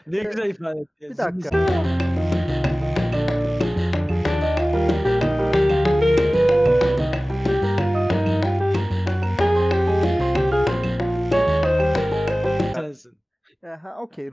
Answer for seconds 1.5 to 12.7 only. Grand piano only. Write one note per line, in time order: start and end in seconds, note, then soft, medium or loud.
1.52 1.78 E3 medium
1.52 1.78 E4 medium
1.52 1.79 G4 medium
1.84 2.10 C3 medium
1.84 2.10 C4 medium
1.84 2.11 C5 medium
2.16 2.43 D#3 medium
2.16 2.43 D#4 medium
2.16 2.43 F4 medium
2.49 2.75 D#3 medium
2.49 2.75 D#4 medium
2.49 2.75 F4 medium
2.81 3.07 D#3 medium
2.81 3.07 D#4 medium
2.81 3.07 F4 medium
3.13 3.26 D3 medium
3.13 3.26 D4 medium
3.13 3.26 D5 medium
3.29 3.55 D3 medium
3.29 3.55 D4 medium
3.29 3.56 D5 medium
3.61 3.87 F3 medium
3.61 3.87 F4 medium
3.61 3.87 G#4 medium
3.94 4.06 D3 medium
3.94 4.07 D4 medium
3.94 4.07 D5 medium
4.09 4.35 F3 medium
4.09 4.35 F4 medium
4.09 4.36 G#4 medium
4.41 4.68 D#3 medium
4.41 4.68 D#4 medium
4.41 4.68 D#5 medium
4.73 5.00 G3 medium
4.73 5.00 G4 medium
4.73 5.00 A#4 medium
5.06 5.32 G3 medium
5.06 5.32 G4 medium
5.06 5.32 A#4 medium
5.39 5.64 G3 medium
5.39 5.65 G4 medium
5.39 5.65 A#4 medium
5.69 5.83 F3 medium
5.69 5.83 F4 medium
5.69 5.83 F5 medium
5.85 6.12 F3 medium
5.85 6.12 F4 medium
5.85 6.12 F5 medium
6.18 6.44 G#3 medium
6.18 6.44 G#4 medium
6.18 6.44 C5 medium
6.50 6.63 F3 medium
6.50 6.63 F4 medium
6.50 6.63 F5 medium
6.66 6.92 B3 medium
6.66 6.92 B4 medium
6.66 6.92 D5 medium
6.99 7.11 D#3 medium
6.99 7.12 D#4 medium
6.99 7.12 D#5 medium
7.29 7.56 G3 medium
7.29 7.56 G4 medium
7.29 7.56 G5 medium
7.62 7.89 A#3 medium
7.62 7.89 A#4 medium
7.62 7.89 A#5 medium
7.94 8.07 D#4 medium
7.94 8.07 D#5 medium
7.94 8.08 D#6 medium
8.11 8.37 A#3 medium
8.11 8.37 A#4 medium
8.11 8.37 A#5 medium
8.43 8.69 G3 medium
8.43 8.69 G4 medium
8.43 8.69 G5 medium
8.74 9.01 A#3 medium
8.74 9.01 A#4 medium
8.74 9.01 A#5 medium
9.06 9.19 F#4 medium
9.06 9.20 F#5 medium
9.06 9.20 F#6 medium
9.22 9.49 A#3 medium
9.22 9.49 A#4 medium
9.22 9.49 A#5 medium
9.55 9.81 C4 medium
9.55 9.81 C5 medium
9.55 9.82 C6 medium
9.87 10.13 G#3 medium
9.87 10.13 G#4 medium
9.87 10.14 G#5 medium
10.20 10.46 C4 medium
10.20 10.46 C5 medium
10.20 10.46 C6 medium
10.51 10.64 F4 medium
10.51 10.64 F5 medium
10.51 10.65 F6 medium
10.67 10.93 C4 medium
10.67 10.93 C5 medium
10.67 10.94 C6 medium
10.99 11.26 F3 medium
10.99 11.26 F4 medium
10.99 11.26 F5 medium
11.31 11.58 G#3 medium
11.31 11.58 G#4 medium
11.31 11.58 G#5 medium
11.63 11.77 D#4 medium
11.63 11.77 D#5 medium
11.63 11.77 D#6 medium
11.79 12.05 G3 medium
11.79 12.06 G4 medium
11.79 12.06 G5 medium
12.11 12.38 G#3 medium
12.11 12.38 G#4 medium
12.11 12.38 G#5 medium
12.44 12.70 G3 medium
12.44 12.70 G4 medium
12.44 12.70 G5 medium